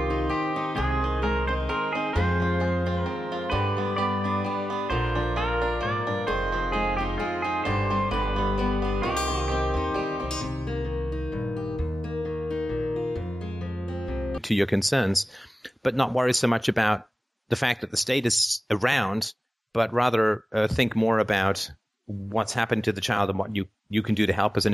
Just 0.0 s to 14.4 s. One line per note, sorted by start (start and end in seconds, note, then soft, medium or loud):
0.00 0.27 C2 loud
0.00 1.00 D#3 medium
0.00 0.76 G3 medium
0.00 1.22 C4 medium
0.00 0.11 D#4 medium
0.00 0.32 F4 medium
0.00 0.28 G4 medium
0.00 0.75 G4 medium
0.00 0.82 G4 medium
0.00 3.49 C5 medium
0.00 2.12 D#5 medium
0.00 0.75 C6 medium
0.10 0.55 D#4 medium
0.29 1.69 C4 medium
0.29 0.73 G4 medium
0.29 0.78 G4 medium
0.56 0.74 D#4 medium
0.56 0.82 D#4 medium
0.75 1.65 C2 loud
0.75 1.01 C3 medium
0.75 2.15 G#3 medium
0.75 1.23 G#4 medium
0.75 3.50 G#4 medium
0.75 1.68 G#4 medium
0.75 2.13 C6 medium
1.01 2.14 D#3 medium
1.01 1.48 D#4 medium
1.22 2.14 G#3 medium
1.22 2.20 G#4 medium
1.22 1.47 A#4 medium
1.47 1.94 C4 medium
1.47 1.94 D#4 medium
1.47 1.53 C5 medium
1.69 2.20 C4 medium
1.69 2.13 G#4 medium
1.69 1.95 A#4 medium
1.93 2.15 C4 medium
1.93 2.20 D#4 medium
1.93 2.12 G#4 medium
2.13 3.06 F2 medium
2.13 3.03 F2 loud
2.13 2.38 F3 medium
2.13 3.51 F3 medium
2.13 2.59 G#3 medium
2.13 2.85 C4 medium
2.13 3.51 G#4 medium
2.13 3.04 C5 medium
2.13 3.52 F5 medium
2.13 3.52 C6 medium
2.40 3.50 F3 medium
2.40 2.85 F4 medium
2.60 3.52 G#3 medium
2.60 3.58 G#4 medium
2.86 3.52 C4 medium
2.86 3.31 F4 medium
3.04 3.31 D#2 medium
3.04 3.57 C4 medium
3.04 3.48 A#4 medium
3.32 3.50 F2 medium
3.32 3.57 F4 medium
3.50 4.87 G2 medium
3.50 4.40 G2 loud
3.50 4.89 D3 medium
3.50 4.89 G4 medium
3.50 4.44 G4 medium
3.50 3.94 B4 medium
3.50 4.89 B4 medium
3.50 6.25 D5 medium
3.50 4.89 B5 medium
3.77 4.87 G3 medium
3.77 4.23 B3 medium
3.96 4.88 B3 medium
3.96 4.95 G4 medium
3.96 4.65 D5 loud
4.24 4.69 B3 medium
4.24 4.70 D4 medium
4.44 4.95 G3 medium
4.44 4.89 G4 medium
4.70 4.95 B3 medium
4.70 4.89 D4 medium
4.88 5.78 A#1 loud
4.88 6.29 A#2 medium
4.88 6.27 D3 medium
4.88 6.25 F4 medium
4.88 6.28 F4 medium
4.88 6.26 A#4 medium
4.88 5.37 C5 medium
4.88 6.26 A#5 medium
5.15 6.26 F3 medium
5.15 5.60 D4 medium
5.36 6.26 A#3 medium
5.36 6.33 F4 medium
5.36 5.84 A#4 loud
5.62 6.06 D4 medium
5.62 6.26 D4 medium
5.81 6.07 G#2 medium
5.81 6.32 A#3 medium
5.81 6.25 D5 loud
6.07 6.27 G2 medium
6.07 6.33 D4 medium
6.27 7.16 F1 loud
6.27 7.62 F2 medium
6.27 7.65 D#3 medium
6.27 7.64 F4 medium
6.27 7.19 G#4 medium
6.27 6.70 C5 medium
6.27 7.64 C5 medium
6.27 7.64 D#5 medium
6.27 7.64 G#5 medium
6.52 7.63 F3 medium
6.52 6.97 C4 medium
6.72 7.65 G#3 medium
6.72 7.70 D#4 medium
6.72 6.96 G#4 loud
6.97 7.43 C4 medium
6.97 7.44 D#4 medium
6.97 7.03 G4 medium
7.18 7.70 G#3 medium
7.18 7.42 F4 medium
7.18 7.63 G#4 medium
7.42 7.70 C4 medium
7.42 7.63 D#4 medium
7.42 7.65 G#4 medium
7.64 8.09 G1 loud
7.64 8.09 G2 medium
7.64 8.10 D3 medium
7.64 10.38 G4 medium
7.64 8.13 G4 medium
7.64 8.11 C5 loud
7.64 8.11 C5 medium
7.64 9.02 D5 medium
7.64 8.11 C6 medium
7.90 8.38 G3 medium
7.90 8.16 C4 medium
8.11 8.99 G1 loud
8.11 9.01 G2 medium
8.11 9.03 D3 medium
8.11 9.05 G4 medium
8.11 9.06 B4 loud
8.11 9.03 B4 medium
8.11 9.03 B5 medium
8.36 9.08 G3 medium
8.36 8.81 B3 medium
8.58 9.08 G3 medium
8.58 9.01 B3 medium
8.82 9.08 B3 medium
8.82 9.01 D4 medium
9.02 9.70 C2 loud
9.02 9.29 C3 medium
9.02 10.40 D#3 medium
9.02 9.16 F4 medium
9.02 9.47 G4 medium
9.02 10.40 C5 medium
9.02 10.40 D#5 medium
9.02 10.40 C6 medium
9.16 9.94 G4 medium
9.28 10.83 D#3 medium
9.28 9.73 C4 medium
9.48 10.19 C4 medium
9.48 10.45 D#4 medium
9.48 10.15 G4 medium
9.74 9.93 D#2 medium
9.74 10.19 C4 medium
9.74 10.20 D#4 medium
9.94 10.18 D2 medium
9.94 10.45 G3 medium
9.94 10.38 G4 medium
10.20 10.39 C2 medium
10.20 10.45 C4 medium
10.20 10.31 C4 medium
10.31 10.40 D#4 soft
10.41 11.29 C2 medium
10.41 10.86 C3 medium
10.67 11.76 A#3 soft
10.85 12.23 D#3 medium
11.12 11.75 D#4 medium
11.32 11.76 A#1 medium
11.32 11.75 G2 medium
11.56 11.75 G4 soft
11.78 12.66 D#2 medium
11.78 13.15 D#2 medium
12.04 13.13 A#3 medium
12.25 13.16 D#3 medium
12.51 13.13 D#4 medium
12.69 13.13 A#1 medium
12.69 13.15 A#2 medium
12.96 14.33 F4 soft
13.15 14.38 F2 medium
13.15 14.03 F2 loud
13.41 14.38 G#3 medium
13.61 14.38 F3 medium
13.88 14.38 C4 medium
14.07 14.38 C2 medium
14.07 14.38 C3 medium
14.34 14.38 G4 medium